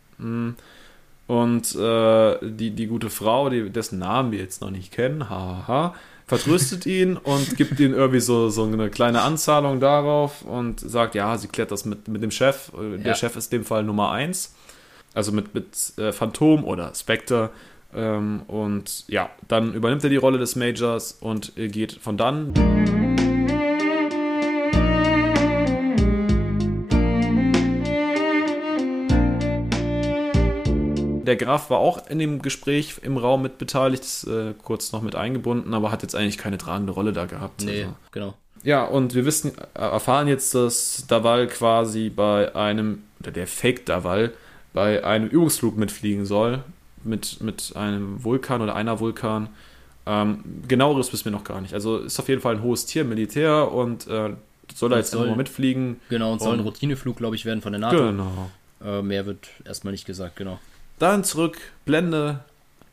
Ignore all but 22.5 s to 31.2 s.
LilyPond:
<<
  \new Staff \with { instrumentName = "Tine electric piano" } { \time 7/8 \key bes \mixolydian \tempo 4 = 96 d'4 f'4 g'8 f'8 f'8 | d''4 f'4 g'8 f'8 f'8 | d'4 f'4 g'8 f'8 f'8 | d'4 f'4 g'8 f'8 f'8 | }
  \new Staff \with { instrumentName = "Cello" } { \time 7/8 \key bes \mixolydian aes8. c'8. d'8 ees'8 d'4 | ees'4 d'8 c'8 aes4 r8 | bes8. c'8. d'8 ees'8 d'16 ees'16 c'8~ | c'8 d'8 d'2 r8 | }
  \new Staff \with { instrumentName = "Hollow-body jazz guitar" } { \time 7/8 \key bes \mixolydian <f bes d''>2.~ <f bes d''>8 | <f bes d''>2.~ <f bes d''>8 | <f bes d''>2.~ <f bes d''>8 | <f bes d'>2.~ <f bes d'>8 | }
  \new Staff \with { instrumentName = "Fretless electric bass" } { \clef bass \time 7/8 \key bes \mixolydian bes,,2 r4. | bes,,2 bes,,16 r16 aes,,4 | bes,,2 r4. | bes,,2 bes,,16 r16 d,4 | }
  \new DrumStaff \with { instrumentName = "Drums" } \drummode { \time 7/8 <hh bd>8 hh8 <hh sn>8 hh8 hh8 hh8 <hh sn>8 | <hh bd>8 hh8 <hh sn>8 hh8 <hh bd>8 <hh bd>8 hh8 | <hh bd>8 hh8 <hh sn>8 hh8 hh8 hh8 hh8 | <hh bd>8 hh8 <hh sn>8 hh8 <hh bd sn>8 <hh bd>8 hh8 | }
>>